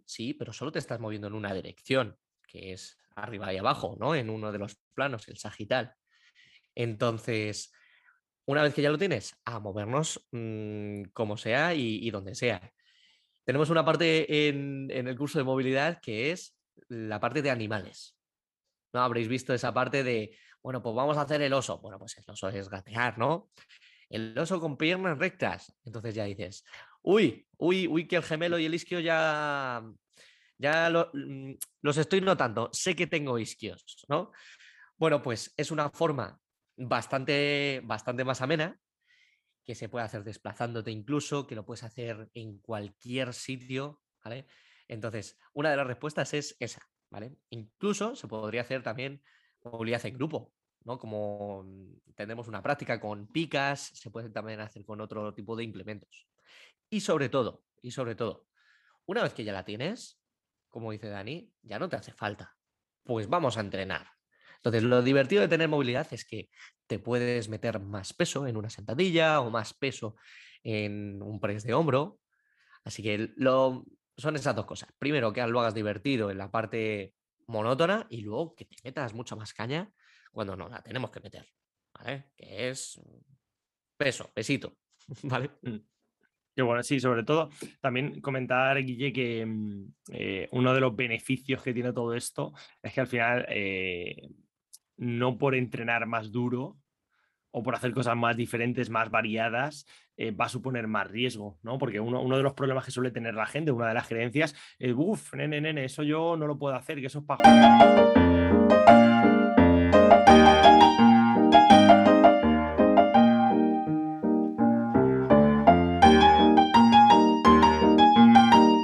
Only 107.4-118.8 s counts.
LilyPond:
<<
  \new Staff \with { instrumentName = "Upright piano" } { \time 2/4 \key ees \major \tempo 4 = 84 << { g''16 aes''16 f''16 d''4 ees''16 | f''4. ees''16 f''16 | g''16 g''16 aes''16 bes''4 aes''16 | g''16 f''16 ees''16 f''8. ees''16 f''16 |
g''2~ | g''4 d''8 f''8 | g''16 aes''8 g''16 bes''16 aes''16 bes''8 | c'''16 bes''8 aes''8 g''16 bes''8 | } \\ { ees''16 f''16 d''16 bes'4 c''16 | d''4. c''16 d''16 | ees''16 ees''16 f''16 g''4 f''16 | ees''16 d''16 c''16 d''8. c''16 d''16 |
ees''2~ | ees''4. r8 | r2 | r2 | } >> }
  \new Staff \with { instrumentName = "Upright piano" } { \clef bass \time 2/4 \key ees \major <bes, d'>8 <aes bes d'>8 f,8 <aes bes d'>8 | <bes, d'>8 <aes bes d'>8 f,8 <aes bes d'>8 | <ees, g>8 <g bes ees'>8 bes,8 <g bes ees'>8 | <aes, c'>8 <aes c' ees'>8 ees,8 <aes c' ees'>8 |
bes,8 <g bes ees'>8 ees8 <g bes ees'>8 | <bes, d'>8 <c, c>8 <d, d>8 <f, f>8 | <ees, g>8 <g bes ees'>8 bes,8 <g bes ees'>8 | <ees, g>8 <g bes ees'>8 bes,8 <g bes ees'>8 | }
>>